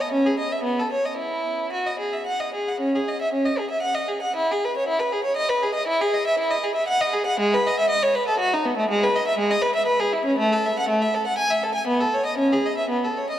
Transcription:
0.01 D#5
0.12 C#4
0.26 G#4
0.39 D#5
0.52 E5
0.63 B3
0.79 A4
0.92 C#5
1.05 D#5
1.18 E4
1.72 F#4
1.86 D#5
1.99 G#4
2.13 E5
2.26 F#5
2.40 D#5
2.54 G#4
2.68 F#5
2.80 C#4
2.95 G#4
3.08 D#5
3.22 E5
3.33 C#4
3.45 D#5
3.58 G#4
3.70 E5
3.82 F#5
3.95 D#5
4.08 G#4
4.22 F#5
4.36 E4
4.51 G#4
4.65 B4
4.77 C#5
4.88 E4
4.99 B4
5.12 G#4
5.24 C#5
5.37 D#5
5.49 B4
5.62 G#4
5.74 D#5
5.87 E4
6.01 G#4
6.14 D#5
6.27 E5
6.39 E4
6.51 D#5
6.63 G#4
6.75 E5
6.88 F#5
7.01 D#5
7.13 G#4
7.26 F#5
7.40 G#3
7.54 B4
7.67 D#5
7.79 E5
7.90 D#5
8.03 C#5
8.15 B4
8.28 A4
8.39 F#4
8.53 D#4
8.65 B3
8.77 A3
8.89 G#3
9.03 B4
9.16 D#5
9.27 E5
9.39 G#3
9.51 D#5
9.62 B4
9.75 E5
9.86 B4
10.00 G#4
10.13 E4
10.25 C#4
10.38 A3
10.53 A4
10.66 E5
10.79 F#5
10.89 A3
11.02 E5
11.14 A4
11.27 F#5
11.38 G#5
11.50 E5
11.63 A4
11.74 G#5
11.87 B3
12.01 A4
12.14 C#5
12.26 D#5
12.38 C#4
12.52 G#4
12.66 D#5
12.78 E5
12.89 B3
13.04 A4
13.17 C#5
13.30 D#5

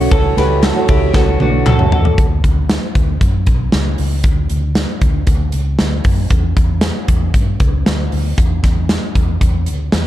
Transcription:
Already playing: A3 C#4 F#4
0.10 C#2 E3 A3 C#4 F#4 A4, kick, ride
0.36 C#2 E3 A3 C#4 F#4 G4 B4, snare, ride
0.63 F#4 A4, snare, clap, ride
0.75 C#3 E3 A3 C#4 F#4
0.88 C#2 E4 G4, kick, ride
1.13 C#2 E3 A3 C#4 F#4 A4, kick, snare, clap
1.38 B1 E3 A3 C#4 D4 F#4, high tom
1.66 C#2 F#4 A4, clap, mid tom
1.76 C#4 F#4, mid tom
1.80 A3
1.92 E2 F#4 A4, floor tom
2.05 floor tom
2.18 D2, kick, closed hi-hat
2.44 D2, kick, closed hi-hat
2.69 snare, closed hi-hat
2.95 D2, kick, closed hi-hat
3.21 F#2, kick, closed hi-hat
3.46 B1, kick, closed hi-hat
3.72 C#2, snare, closed hi-hat
3.98 C#2, open hi-hat
4.23 D2, kick, closed hi-hat
4.50 D2, closed hi-hat
4.75 snare, closed hi-hat
5.01 D2, kick, closed hi-hat
5.27 D2, kick, closed hi-hat
5.52 C#2, closed hi-hat
5.79 D2, snare, closed hi-hat
6.04 F#2, kick, open hi-hat
6.30 E2, kick, closed hi-hat
6.57 E2, kick, closed hi-hat
6.81 snare, closed hi-hat
7.08 E2, kick, closed hi-hat
7.34 G2, kick, closed hi-hat
7.60 C#2, kick, closed hi-hat
7.86 D2, snare, closed hi-hat
8.12 D2, open hi-hat
8.38 E2, kick, closed hi-hat
8.63 E2, kick, snare, closed hi-hat
8.89 snare, closed hi-hat
9.15 E2, kick, closed hi-hat
9.41 E2, kick, closed hi-hat
9.66 D2, closed hi-hat
9.92 E2, snare, closed hi-hat

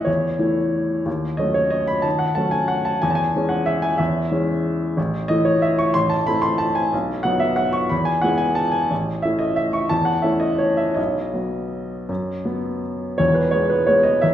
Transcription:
Already playing: A3 E5
0.05 E2 C#5
0.39 E3 A3 E4
1.06 D#2
1.37 F#3 A3 C#4 D#5
1.54 C#5
1.70 D#5
1.87 B5
2.02 D#3 A5
2.19 F#5
2.35 F#3 A3 C#4 A5
2.51 G#5
2.68 F#5
2.85 A5
3.02 E2 G#5
3.10 A5
3.15 G#5
3.36 E3 G#3 C#4
3.49 F#5
3.66 E5
3.82 G#5
3.98 E2 E5
4.32 E3 G#3 C#4
4.97 A1
5.28 E3 A3 E4 D#5
5.45 C#5
5.62 E5
5.79 C#6
5.94 A1 C6
6.10 A5
6.27 A3 C4 E4 B5
6.42 C6
6.58 A5
6.75 G#5
6.93 B1
7.23 F#3 B3 D#4 F#5
7.40 E5
7.56 F#5
7.73 C#6
7.89 E2 B5
8.05 G#5
8.22 G#3 B3 E4 F#5
8.38 G#5
8.55 A5
8.72 G#5
8.91 A1
9.22 A3 C#4 E4 E5
9.39 D#5
9.56 E5
9.73 C#6
9.89 E2 A5
10.05 F#5
10.22 A3 C#4 E4 E5
10.40 D#5
10.58 C#5
10.77 E5
10.94 B1 D#5
11.34 F#3 B3
12.09 F#2
12.45 F#3 B3
13.18 E1 E2 C#5
13.34 B4
13.51 G#3 B3 C#5
13.70 B4
13.87 G#3 B3 C#5
14.03 D#5
14.22 E1 E2 E5

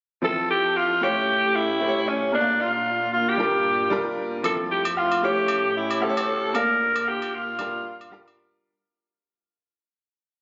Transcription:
0.22 F2 F3 C4 E4 A4
0.50 G4
0.77 F4
1.01 A2 A3 C#4 E4 G4 C#5
1.56 E4
1.80 A3 E4 G4 C5
1.88 C#5
2.08 C#4
2.32 A#2 A#3 D4 F4 A#4 D5 E5
2.41 F5
2.61 F4
3.13 F4
3.29 G4
3.37 G2 G3 D4 F4 A#4
3.90 G3 D4 F4 A#4
4.43 F2 F3 A3 C4 E4 A4, high agogo
4.71 G4
4.85 high agogo
4.97 F4, low woodblock
5.12 high agogo
5.22 A2 A3 C#4 E4 G4 C#5
5.48 high agogo
5.77 E4
5.91 high agogo
6.01 A3 E4 G4 A4 C5, low woodblock
6.09 C#5
6.17 high agogo
6.53 A#2 A#3 D4 F4 A#4 D5 F5, high agogo
6.96 high agogo
7.07 G4, low woodblock
7.22 high agogo
7.35 F4
7.58 G2 G3 D4 F4 A#4, high agogo
8.01 high agogo
8.11 G3 D4 F4 A#4, low woodblock
8.28 high agogo

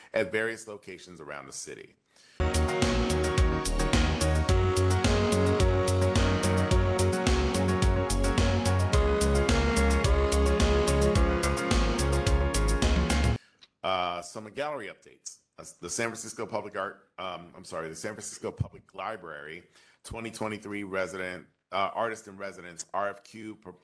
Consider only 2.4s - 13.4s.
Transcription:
Already playing: F#3 A#3 C#4 D#4 F#4 C#5
2.41 D#3 D#4 F#4 A#4 C#5
2.54 D#2 F#3, closed hi-hat, shaker
2.68 D#3 D#4 F#4 A#4 F5, shaker
2.82 A#1 D#3 D#4 F#4 A#4 C#5, kick, snare, closed hi-hat, shaker
3.10 D#2 D#3 D#4 F#4 A#4 C#5, closed hi-hat, shaker
3.24 D#3 D#4 F#4 A#4 C#5, shaker
3.38 D#2 D#3 D#4 F#4 A#4 C#5, kick, closed hi-hat, shaker
3.52 D#3 D#4 F#4 A#4 C#5
3.65 D#1, closed hi-hat, shaker
3.79 D#3 D#4 F#4 A#4 C#5, shaker
3.93 D#2 D#3 D#4 F#4 A#4 C#5, kick, snare, closed hi-hat, shaker
4.21 D#2 D#4 F#4 A#4 C#5, closed hi-hat, shaker
4.35 D#4 F#4 A#4 D#5, shaker
4.49 F#2 F#3 A#3 C#4 F#4 A#4 C#5, kick, closed hi-hat, shaker
4.63 F#3 C#4 F#4 A#4 C#5
4.77 F#2, closed hi-hat, shaker
4.90 F#3 C#4 F#4 A#4 F#5, shaker
5.04 F#2 F#3 G#3 C#4 F#4 A#4 C#5, kick, snare, closed hi-hat, shaker
5.32 F#2 F#3 C#4 F#4 A#4 C#5, closed hi-hat, shaker
5.46 F#3 C#4 F#4 A#4 C#5, shaker
5.60 F#2 F#3 C#4 F#4 A#4 C#5, kick, closed hi-hat, shaker
5.74 F#3 C#4 F#4 A#4 C#5
5.88 F#2, closed hi-hat, shaker
6.02 F#3 C#4 F#4 A#4 C#5, shaker
6.16 F#2 D#3 F#3 C#4 F#4 A#4 C#5, kick, snare, closed hi-hat, shaker
6.43 F#2 F#3 C#4 F#4 A#4 C#5, closed hi-hat, shaker
6.57 F#3 C#4 F#4 A#4 D#5, shaker
6.71 F#2 F#3 C#4 F#4 G#4 A#4 C#5, kick, closed hi-hat, shaker
6.85 F#3 C#4 F#4 A#4 C#5
6.99 F#2 F#3, closed hi-hat, shaker
7.13 F#3 C#4 F#4 A#4 F#5, shaker
7.27 C#2 F#3 C#4 F#4 A#4 C#5, kick, snare, closed hi-hat, shaker
7.54 F#2 F#3 C#4 F#4 A#4 C#5, closed hi-hat, shaker
7.68 F#3 C#4 F#4 A#4 C#5, shaker
7.82 F#2 F#3 C#4 F#4 A#4 C#5, kick, closed hi-hat, shaker
7.96 F#3 C#4 F#4 A#4 C#5
8.10 F#1, closed hi-hat, shaker
8.24 F#3 C#4 F#4 A#4 C#5, shaker
8.38 F#2 F#3 C#4 F#4 A#4 C#5, kick, snare, closed hi-hat, shaker
8.66 F#2 C#3 C#4 F#4 A#4 C#5, closed hi-hat, shaker
8.79 C#3 C#4 F#4 A#4 D#5, shaker
8.93 C#2 C#3 F3 G#3 C#4 F4 G#4 C#5, kick, closed hi-hat, shaker
9.07 C#3 C#4 F4 G#4 B4
9.21 C#2, closed hi-hat, shaker
9.35 C#3 C#4 F4 G#4 F5, shaker
9.49 C#2 C#3 A#3 C#4 F4 G#4 C#5, kick, snare, closed hi-hat, shaker
9.77 C#2 C#3 C#4 F4 G#4 C#5, closed hi-hat, shaker
9.90 C#3 C#4 F4 G#4 C#5, shaker
10.04 C#2 C#3 G#3 C#4 F4 G#4 C#5, kick, closed hi-hat, shaker
10.18 C#3 C#4 F4 G#4 C#5
10.32 C#2, closed hi-hat, shaker
10.46 C#3 C#4 F4 G#4 C#5, shaker
10.60 C#2 C#3 G#3 C#4 F4 G#4 C#5, kick, snare, closed hi-hat, shaker
10.88 C#2 C#3 C#4 F4 G#4 C#5, closed hi-hat, shaker
11.01 C#3 C#4 F4 G#4 D#5, shaker
11.15 C#2 C#3 F3 C#4 F4 G#4 A#4 C#5, kick, closed hi-hat, shaker
11.29 C#3 C#4 F4 G#4 B4
11.43 C#2 F3, closed hi-hat, shaker
11.57 C#3 C#4 F4 G#4 F5, shaker
11.71 G#1 C#3 C#4 F4 G#4 C#5, kick, snare, closed hi-hat, shaker
11.99 C#2 C#3 C#4 F4 G#4 C#5, closed hi-hat, shaker
12.13 C#3 C#4 F4 G#4 C#5, shaker
12.26 C#2 C#3 C#4 F4 G#4 C#5, kick, closed hi-hat, shaker
12.40 C#3 C#4 F4 G#4 C#5
12.54 G#1 C#3 C#4 F4 G#4 C#5, closed hi-hat, shaker
12.68 shaker
12.82 C#2 C#3 C#4 F4 G#4 D#5, kick, snare, closed hi-hat, shaker
12.96 C#3 C#4 F4 G#4 C#5, high tom
13.10 C#2 D#3 C#4 F4 G#4 F5, snare, closed hi-hat, shaker
13.24 mid tom, shaker

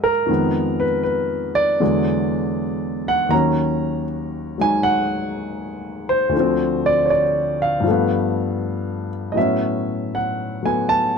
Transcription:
Already playing: G#2 F#3 G#3 A#3 B3 D#5 E5
0.04 A#4
0.26 F2 D#3 G#3
0.31 B3
0.80 B4
1.03 B4
1.55 D5
1.80 E2 D3 F#3 G#3
3.08 F#5
3.29 D#2 D#3 F#3 A#5
3.34 C#4
4.58 F#3 G#3 D#4 G#5
4.83 F#5
6.09 C5
6.29 D2 D3
6.36 F3 C4
6.86 D5
7.06 C#5
7.10 D5
7.62 F5
7.80 G2 F3
7.87 A3 B3
9.32 A2 F#3 D#5
9.37 B3 C#4 E5
10.15 F#5
10.63 F#3 A3 B3 G#5
10.89 A5

